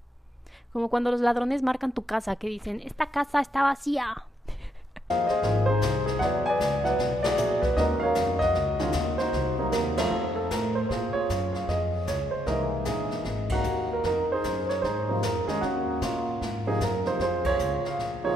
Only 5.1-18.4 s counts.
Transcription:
Already playing: D#2 F3 A#3 D#4 G#4 C5 F5
5.27 G#4 C5 D#5, muted upright bass stroke, snare
5.42 G#1 F3 A#3 D#4 G#4, brush sweep, kick, snare
5.66 G#4 C5
5.70 D#4
5.81 C2, kick, snare, hi-hat pedal
6.06 G#4, snare
6.19 E2 F#3 B3 E4 G#4 D5 F#5, brush sweep, kick, snare
6.23 B4
6.46 D5 G#5
6.50 B4
6.60 C#2, kick, snare, hi-hat pedal
6.84 F#3 B3 E4 B4 F#5, snare
6.89 B4 D5
6.99 B1, brush sweep, kick, snare
7.23 F#4 G#4 D5, snare, ride
7.37 A#1 F#3 B3 E4 G#4, hi-hat pedal
7.62 B4, kick, snare
7.77 D#2 D#3 G#3 C#4 F#4 A#4 D#5, brush sweep, kick, snare
8.00 C#5 F5, muted upright bass stroke
8.04 A#4
8.15 F2, kick, snare, hi-hat pedal
8.39 F#4 A#4 D#5, kick, snare
8.54 C#2, brush sweep, kick, snare
8.79 D#3 G#3 C#4 F4, snare
8.92 D#2, kick, snare, hi-hat pedal
9.18 D#4 F#4 C5, snare
9.33 C2, brush sweep, kick, snare
9.58 C3 F#3 A#3 D#4
9.72 D#2 A#4, kick, snare, hi-hat pedal
9.97 F3 A3 C4 D#4 F4 A4, snare, ride
10.01 C4
10.11 F2, brush sweep
10.36 A4
10.51 A2 A#4, kick, snare, hi-hat pedal
10.75 C5
10.89 A#2 F4 G#4 C5, brush sweep, kick, snare
11.13 F4 G#4 C#5, muted upright bass stroke
11.29 F#2, kick, snare, hi-hat pedal
11.52 F5, snare
11.68 F2 G#4 D#5, brush sweep, kick, snare
12.07 C#2 C#5, kick, snare, hi-hat pedal
12.31 C5, muted upright bass stroke
12.46 C2 E3 G#3 A#3 D#4 E4 A#4 D#5, brush sweep, kick, snare
12.85 A#1 D#4 E4 G#4, kick, snare, hi-hat pedal
13.11 snare
13.24 G#1, brush sweep, kick, snare
13.49 D#4 F#4, kick, ride
13.54 A#3
13.64 D#2, hi-hat pedal
13.93 A#4
14.03 F2 A#4, brush sweep, kick, snare
14.08 D#4
14.29 C5, muted upright bass stroke
14.33 D#4 G#4
14.44 F#2, kick, snare, hi-hat pedal
14.66 C5 C#5, snare
14.82 G#2 D#4 G#4 C5, brush sweep, kick, snare
15.08 C3 F3 A#3 D#4
15.23 F2 A#4, kick, snare, hi-hat pedal
15.47 D#3 G#3 C#4 D#4 G#4, muted upright bass stroke, snare
15.61 D#2 A#3 C#4 F#4, brush sweep, kick, snare
16.01 A#2 A#3 C#4 F4, kick, snare, hi-hat pedal
16.41 G#2, brush sweep, kick, snare
16.67 C3 F3 A#3 D#4 G#4
16.81 F#2 A#4, kick, snare, hi-hat pedal
17.05 C3 F3 A#3 D#4 C5, snare
17.19 F2 F4 G#4 C5, brush sweep, kick, snare
17.44 F4 G#4 C#5, kick, ride
17.59 C#2, hi-hat pedal
17.84 F5, muted upright bass stroke, snare
17.98 A#1, brush sweep, kick, snare
18.24 C3 F3 A#3 D#4 F4 G#4 C#5

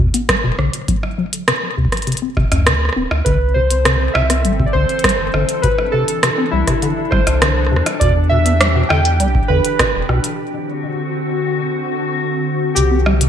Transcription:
0.00 E2
0.14 B3, closed hi-hat
0.29 G3, kick, cross-stick, closed hi-hat
0.44 E1 B2
0.59 B1 D3, cross-stick
0.74 closed hi-hat
0.88 F#3, kick, closed hi-hat
1.03 cross-stick
1.18 F#3
1.33 closed hi-hat
1.48 C3, cross-stick, closed hi-hat
1.77 D2 C3
1.85 kick
1.92 cross-stick, closed hi-hat
1.97 closed hi-hat
2.02 closed hi-hat
2.07 C3, closed hi-hat
2.12 closed hi-hat
2.17 closed hi-hat
2.22 C4
2.37 D1 C3, kick, cross-stick
2.52 D2 F#2, cross-stick, closed hi-hat
2.67 D3, cross-stick, closed hi-hat
2.81 cross-stick
2.85 cross-stick
2.89 cross-stick
2.93 D1 C4, cross-stick
3.11 D2, cross-stick
3.25 C2 D3 E3 C4 A4 B4, kick, closed hi-hat
3.54 C3 C5
3.71 closed hi-hat
3.85 C3, cross-stick, closed hi-hat
4.14 C2 C3 E5, cross-stick
4.30 C4, cross-stick, closed hi-hat
4.45 G1 G3, closed hi-hat
4.60 C3, kick
4.66 D5
4.73 C2 D3 C5
4.89 closed hi-hat
4.99 closed hi-hat
5.04 G3, kick, cross-stick, closed hi-hat
5.09 closed hi-hat
5.19 G1
5.34 G1 D3, cross-stick
5.49 closed hi-hat
5.62 C3 D4 B4, kick, closed hi-hat
5.78 cross-stick
5.92 C3 A4
6.08 closed hi-hat
6.23 C3, cross-stick, closed hi-hat
6.38 C4
6.51 C2 G3 E4
6.68 C3, kick, cross-stick, closed hi-hat
6.82 D3, closed hi-hat
7.11 G1 G3 C5, kick, cross-stick
7.27 C2, cross-stick, closed hi-hat
7.42 D3, cross-stick, closed hi-hat
7.57 cross-stick
7.67 cross-stick
7.71 E2 C3
7.76 cross-stick
7.86 cross-stick, closed hi-hat
8.00 E2 B2 G4 D5, kick, closed hi-hat
8.29 B2 E5
8.46 B3, closed hi-hat
8.61 G3, cross-stick, closed hi-hat
8.75 B2
8.89 E2 D3 G5, cross-stick
9.05 closed hi-hat
9.20 B1 G3, closed hi-hat
9.35 kick
9.48 E2 D3 B4
9.65 closed hi-hat
9.79 B2, kick, cross-stick, closed hi-hat
9.94 E1
10.09 B1 B2, cross-stick
10.24 closed hi-hat
10.39 D3 C4 F#4
12.75 C2 C3 E3 C4 G4 A4, closed hi-hat, shaker
12.91 C4
13.06 G3, cross-stick
13.21 C3, closed hi-hat

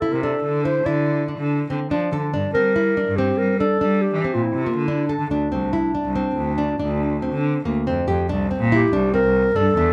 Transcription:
Already playing: A4
0.02 E4
0.12 C3 A#4
0.23 D4 A4
0.44 D3
0.65 E4 C5
0.86 D3 E4 D5
1.28 D4
1.39 D3
1.70 D3 C4
1.91 F3 D4
2.12 D3 A4
2.33 G2 D4
2.54 G3 C4 A#4
2.76 E4
2.97 D4
3.08 G2
3.16 C4 G4
3.38 G3 A#4
3.59 D4 A4
3.81 G3 D4
4.01 G4
4.13 E3
4.24 C4
4.33 A#2 F4
4.43 E4
4.56 C3
4.65 A#3 F4
4.77 D3
4.85 D4 E4
5.07 D4 A4
5.20 D3
5.30 D2 D4
5.52 C2 C4
5.73 E4
5.95 D4
6.05 C2
6.15 C4
6.37 D2
6.58 D4
6.80 D2 D4
7.22 C4
7.33 D3
7.65 D2 A#3
7.87 F2 C4
8.08 F2 G4
8.29 C2 D4
8.51 C4
8.62 A#2
8.72 E4 G4
8.93 C2 D4
9.14 C4 A#4
9.24 C2
9.56 G2 D4 A4
9.77 E2 D4

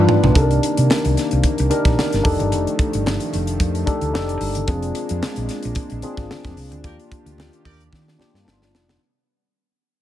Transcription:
Already playing: G3 B3 D4 D#4 F4 B4
0.09 floor tom
0.23 B1, floor tom, high conga
0.34 C2 C3 D#3 A#3 D4 D#4 G4 A4, kick, closed hi-hat, muted conga
0.42 A#4
0.51 closed hi-hat
0.63 closed hi-hat
0.77 C3, closed hi-hat
0.90 snare, high conga
1.05 C2, closed hi-hat
1.17 snare, closed hi-hat
1.31 C2, closed hi-hat
1.44 kick, closed hi-hat, muted conga
1.58 C2, closed hi-hat
1.70 D4 D#4 G4 A#4, closed hi-hat, muted conga
1.85 A#1, kick, snare, closed hi-hat
1.98 snare, high conga
2.13 G1, snare, closed hi-hat
2.23 F1 F3 A3 D4 D#4 G4 A4, kick, open hi-hat
2.39 G1, closed hi-hat, high conga
2.52 F1, closed hi-hat, muted conga
2.67 closed hi-hat
2.79 kick, closed hi-hat
2.93 G1, closed hi-hat
3.06 snare, high conga
3.20 closed hi-hat
3.33 F1, closed hi-hat, low conga
3.47 closed hi-hat
3.60 F2, kick, closed hi-hat, muted conga
3.75 closed hi-hat
3.86 D4 D#4 G4 A4, kick, closed hi-hat, muted conga, low conga
4.01 D2, closed hi-hat
4.13 F1 D4 D#4 G4 A4, snare, high conga
4.29 closed hi-hat
4.41 G1, open hi-hat
4.55 closed hi-hat, high conga
4.67 F1 G#3 A#3 C4 D4 F4 G#4, kick, closed hi-hat, muted conga
4.82 closed hi-hat
4.95 closed hi-hat
5.09 F2, closed hi-hat
5.22 snare, high conga
5.36 A#1, closed hi-hat
5.49 snare, closed hi-hat
5.63 A#1, closed hi-hat
5.75 kick, closed hi-hat, muted conga
5.90 A#1, closed hi-hat
6.02 C4 D4 F4 G#4, closed hi-hat, muted conga
6.17 G#1, kick, snare, closed hi-hat
6.31 snare, high conga
6.45 F1, kick, snare, closed hi-hat
6.57 C2, open hi-hat
6.71 D2, closed hi-hat, high conga
6.84 D#2 D#3 A#3 D4 F4 G4 A#4 D5, kick, closed hi-hat, muted conga
7.00 closed hi-hat
7.12 kick, closed hi-hat
7.26 D2, closed hi-hat
7.38 snare, high conga
7.53 closed hi-hat
7.65 D#2 G4 A#4 D5, kick, open hi-hat, low conga
7.80 closed hi-hat
7.93 D#3, kick, snare
8.08 snare
8.18 A#3 D4 F4 G4, snare, muted conga, low conga
8.34 G2, snare
8.45 G1 G3 B3 D4 D#4 E4, snare, high conga
8.52 F4
8.62 snare
8.74 F1, snare
8.89 snare, high conga

